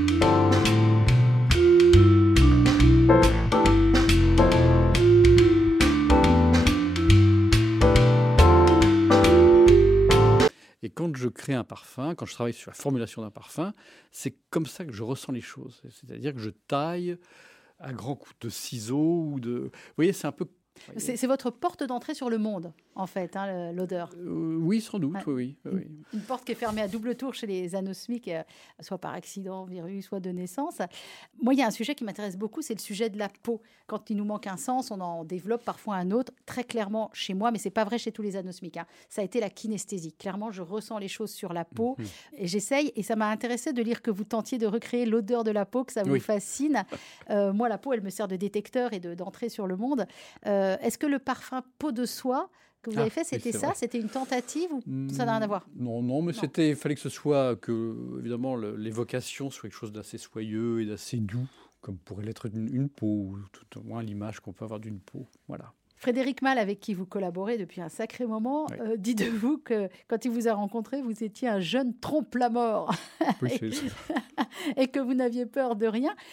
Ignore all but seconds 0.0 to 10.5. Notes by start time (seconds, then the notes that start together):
Already playing: F2
0.08 E4, ride
0.21 G2 D3 F3 G3 C4 A4, ride
0.51 snare
0.63 A2, hi-hat pedal, ride
1.06 B2, ride
1.50 E2, hi-hat pedal, ride
1.55 F4
1.80 ride
1.93 G2 E4, ride
2.36 C2, hi-hat pedal, ride
2.42 D4
2.51 B1
2.65 G1, snare, ride
2.79 B1 E4, ride
3.09 F3 B3 E4 A4 C5
3.22 A1, hi-hat pedal, ride
3.51 E3 A3 D4 E4 G4 B4, muted upright bass stroke, ride
3.65 G1, ride
3.94 snare
4.08 F1, hi-hat pedal, ride
4.37 B2 F3 E4 A4 C5, ride
4.51 E1, ride
4.94 A1 F4, hi-hat pedal, ride
5.24 kick, ride
5.36 G1 E4, ride
5.66 muted upright bass stroke
5.80 D2 D4, snare, hi-hat pedal, ride
6.09 E3 A3 C4 D4 G4 B4, kick, ride
6.23 E2 B3, ride
6.52 snare
6.66 F2 D4, hi-hat pedal, ride
6.96 E4, ride
7.08 G2, ride
7.52 A2, hi-hat pedal, ride
7.81 E3 A3 D4 G4 B4, kick, ride
7.95 B2, ride
8.38 E2 D3 G3 C4 F4 A4, hi-hat pedal, ride
8.67 E4, ride
8.81 G2, ride
9.10 E3 A3 D4 G4 B4, snare
9.23 E2 F4, hi-hat pedal, ride
9.52 F4, muted upright bass stroke
9.66 G1 G4, ride
10.09 A1 D3 G3 C4 F4 A4, hi-hat pedal, ride
10.39 A4, muted upright bass stroke, snare, ride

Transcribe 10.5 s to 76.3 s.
Et quand je crée un parfum, quand je travaille sur la formulation d'un parfum, c'est comme ça que je ressens les choses. C'est-à-dire que je taille à grands coups de ciseaux ou de. Vous voyez, c'est un peu c'est votre porte d'entrée sur le monde, en fait, hein, l'odeur. Euh, oui, sans doute, oui, oui. Une porte qui est fermée à double tour chez les anosmiques, euh, soit par accident, virus, soit de naissance. Moi, il y a un sujet qui m'intéresse beaucoup, c'est le sujet de la peau. Quand il nous manque un sens, on en développe parfois un autre. Très clairement, chez moi, mais c'est pas vrai chez tous les anosmiques. hein, Ça a été la kinesthésie. Clairement, je ressens les choses sur la peau Mhm. et j'essaye. Et ça m'a intéressé de lire que vous tentiez de recréer l'odeur de la peau, que ça vous Oui. fascine. Euh, moi, la peau, elle me sert de détecteur et de- d'entrée sur le monde. Est-ce que le parfum peau de soie que vous Ah, avez fait, oui, c'était ça. C'était une tentative ou ça n'a rien à voir? Non, non, mais c'était, il fallait que ce soit que, évidemment, l'évocation soit quelque chose d'assez soyeux et d'assez doux, comme pourrait l'être une, une peau, ou tout au moins l'image qu'on peut avoir d'une peau. Voilà. Frédéric Mal, avec qui vous collaborez depuis un sacré moment, Oui. euh, dit de vous que quand il vous a rencontré, vous étiez un jeune trompe-la-mort Oui, et que vous n'aviez peur de rien.